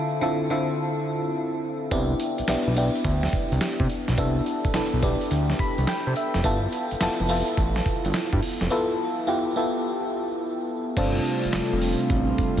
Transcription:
Already playing: fm electric piano D3 C4 E4 F4 A4
0.21 fm electric piano D3 C4 E4 F4 A4
0.50 fm electric piano D3 C4 E4 F4 A4
1.91 analog synth bass C2, fm electric piano B3 D4 E4 G4, kick, closed hi-hat
2.20 closed hi-hat
2.38 analog synth bass B1, closed hi-hat
2.48 analog synth bass B1, fm electric piano B3 D4 E4 G4, snare, clap, closed hi-hat
2.67 analog synth bass B1
2.77 fm electric piano B3 D4 E4 G4, closed hi-hat
2.95 closed hi-hat
3.05 analog synth bass D2, kick, closed hi-hat
3.23 snare
3.33 kick, closed hi-hat
3.52 analog synth bass C2, closed hi-hat
3.61 snare, clap, closed hi-hat
3.80 analog synth bass C3, kick
3.90 closed hi-hat
4.08 analog synth bass B1, snare, closed hi-hat
4.18 analog synth bass C2, fm electric piano B3 D4 E4 A4, kick, closed hi-hat
4.46 closed hi-hat
4.65 analog synth bass B1, kick, closed hi-hat
4.74 analog synth bass B1, fm electric piano B3 D4 E4 A4, snare, clap, closed hi-hat
4.93 analog synth bass B1
5.03 fm electric piano B3 D4 E4 G4, kick, closed hi-hat
5.21 closed hi-hat
5.31 analog synth bass D2, closed hi-hat
5.50 snare
5.59 fm electric piano B5, kick, closed hi-hat
5.78 analog synth bass C2, closed hi-hat
5.87 fm electric piano G5, snare, clap, closed hi-hat
6.07 analog synth bass C3
6.16 fm electric piano E5, closed hi-hat
6.34 analog synth bass F1, snare, closed hi-hat
6.44 analog synth bass G1, fm electric piano B3 E4 F4 A4, kick, closed hi-hat
6.73 closed hi-hat
6.91 analog synth bass F1, closed hi-hat
7.01 analog synth bass F1, fm electric piano B3 E4 F4 A4, snare, clap, closed hi-hat
7.20 analog synth bass F1
7.29 fm electric piano B3 E4 F4 A4, open hi-hat
7.48 closed hi-hat
7.57 analog synth bass A1, kick, closed hi-hat
7.76 snare
7.86 kick, closed hi-hat
8.05 analog synth bass G1, closed hi-hat
8.14 snare, clap, closed hi-hat
8.33 analog synth bass G2, kick
8.42 open hi-hat
8.61 analog synth bass F1, snare, closed hi-hat
8.71 fm electric piano B3 E4 F4 A4
9.27 fm electric piano B3 E4 F4 G4
9.56 fm electric piano B3 E4 F4 A4
10.97 analog synth bass G1, analog synth pad C3 G3 A3 F4, fm electric piano C4 D4 F4 A4, kick, closed hi-hat, crash
11.25 closed hi-hat
11.44 analog synth bass F1, closed hi-hat
11.53 analog synth bass F1, snare, clap, closed hi-hat
11.73 analog synth bass F1
11.82 open hi-hat
12.00 closed hi-hat
12.10 analog synth bass A1, kick, closed hi-hat
12.38 kick, closed hi-hat

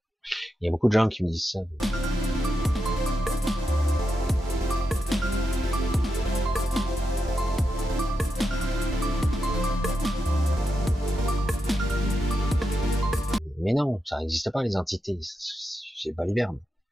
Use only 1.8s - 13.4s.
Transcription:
Already playing: sub bass D1, supersaw synth F3 C4 D4 E4 C5, ambient pad F3 E5 C6, sub drop
1.83 snare
1.93 synth bell F6
2.03 sub bass D1, supersaw synth F3 C4 D4 E4 C5, synth bell F6, closed hi-hat
2.24 closed hi-hat
2.34 sub bass D1, supersaw synth F3 C4 D4 E4 A4
2.45 synth bell D6, closed hi-hat
2.65 sub bass D1, supersaw synth F3 C4 D4, kick, closed hi-hat
2.75 snare
2.86 synth bell C6, closed hi-hat
2.96 sub bass D1, supersaw synth F3 C4 D4 E4 C5
3.06 synth bell D6, closed hi-hat
3.27 sub bass D1, supersaw synth F3 C4 D4 E4 C5, cross-stick, open hi-hat
3.32 closed hi-hat
3.37 closed hi-hat
3.42 closed hi-hat
3.47 synth bell D6, snare, closed hi-hat
3.68 sub bass D2, supersaw synth F3 C4 D4 E4 C5, closed hi-hat
3.88 closed hi-hat
3.98 sub bass F1, supersaw synth G3 C4 E4 F4 A4
4.09 ambient pad G4 A5, closed hi-hat
4.29 sub bass F1, supersaw synth G3 C4 E4 F4 A4, kick, closed hi-hat
4.50 closed hi-hat
4.60 sub bass F1, supersaw synth G3 C4 E4 F4 C5
4.70 synth bell D6, closed hi-hat
4.81 synth bell D6
4.91 sub bass F1, supersaw synth G3 C4 E4 F4 C5, kick, cross-stick, open hi-hat
4.96 closed hi-hat
5.01 closed hi-hat
5.06 closed hi-hat
5.12 snare, closed hi-hat
5.22 synth bell F6
5.32 sub bass F1, supersaw synth G3 C4 E4 F4 C5, synth bell F6, closed hi-hat
5.53 closed hi-hat
5.63 sub bass F1, supersaw synth G3 C4 E4 F4 A4
5.73 synth bell D6, closed hi-hat
5.94 sub bass F1, supersaw synth G3 C4 E4 F4 A4, kick, closed hi-hat
6.04 snare
6.14 closed hi-hat
6.25 sub bass F1, supersaw synth G3 C4 E4 F4 C5
6.35 closed hi-hat
6.45 synth bell C6
6.55 sub bass F1, supersaw synth G3 C4 E4 F4 C5, synth bell D6, cross-stick, open hi-hat
6.61 closed hi-hat
6.66 closed hi-hat
6.71 closed hi-hat
6.76 synth bell C6, snare, closed hi-hat
6.97 sub bass F1, supersaw synth G3 C4 E4 F4 C5, closed hi-hat
7.17 closed hi-hat
7.27 sub bass F1, supersaw synth G3 C4 E4 F4 A4
7.38 synth bell C6, closed hi-hat
7.48 synth bell C6
7.58 sub bass D1, ambient pad F3 C6, supersaw synth F3 C4 E4 A4, kick, closed hi-hat
7.79 closed hi-hat
7.89 sub bass D1, supersaw synth F3 C4 D4 E4 C5
7.99 synth bell D6, closed hi-hat
8.10 synth bell D6
8.20 sub bass D1, supersaw synth F3 C4 D4 E4 C5, kick, cross-stick, open hi-hat
8.25 closed hi-hat
8.30 closed hi-hat
8.35 closed hi-hat
8.40 snare, closed hi-hat
8.51 synth bell F6
8.61 sub bass D1, supersaw synth F3 C4 D4 E4 C5, synth bell F6, closed hi-hat
8.82 closed hi-hat
8.92 sub bass D1, supersaw synth F3 C4 D4 E4 A4
9.02 synth bell D6, closed hi-hat
9.23 sub bass D1, supersaw synth F3 C4 D4 E4 A4, kick, closed hi-hat
9.33 snare
9.43 synth bell C6, closed hi-hat
9.53 sub bass D1, supersaw synth F3 C4 D4 E4 C5
9.64 synth bell D6, closed hi-hat
9.84 sub bass D1, supersaw synth F3 C4 D4 E4 C5, cross-stick, open hi-hat
9.89 closed hi-hat
9.95 closed hi-hat
10.00 closed hi-hat
10.05 synth bell D6, snare, closed hi-hat
10.25 sub bass D2, supersaw synth F3 C4 D4 E4 C5, closed hi-hat
10.46 closed hi-hat
10.56 sub bass G1, supersaw synth G3 A#3 D4 F4 A4
10.66 ambient pad F3 A#4 A5, closed hi-hat
10.87 sub bass G1, supersaw synth A#3, kick, closed hi-hat
11.08 closed hi-hat
11.18 sub bass G1, supersaw synth G3 A#3 D4 F4 A#4
11.28 synth bell D6, closed hi-hat
11.38 synth bell D6
11.49 sub bass G1, supersaw synth G3 A#3 D4 F4 A#4, kick, cross-stick, open hi-hat
11.54 closed hi-hat
11.59 closed hi-hat
11.64 closed hi-hat
11.69 snare, closed hi-hat
11.80 synth bell F6
11.90 sub bass G1, supersaw synth G3 A#3 D4 F4 A#4, synth bell F6, closed hi-hat
12.10 closed hi-hat
12.21 sub bass G1, supersaw synth G3 A#3 D4 F4 A4
12.31 synth bell D6, closed hi-hat
12.51 sub bass G1, supersaw synth G3 A#3 D4 F4 A4, kick, closed hi-hat
12.62 cross-stick, snare
12.72 closed hi-hat
12.82 sub bass G1, supersaw synth G3 A#3 D4 F4 A#4
12.92 closed hi-hat
13.02 synth bell C6
13.13 sub bass G1, supersaw synth G3 A#3 D4 F4 A#4, synth bell D6, kick, cross-stick, open hi-hat
13.18 closed hi-hat
13.23 closed hi-hat
13.28 closed hi-hat
13.33 synth bell C6, snare, closed hi-hat

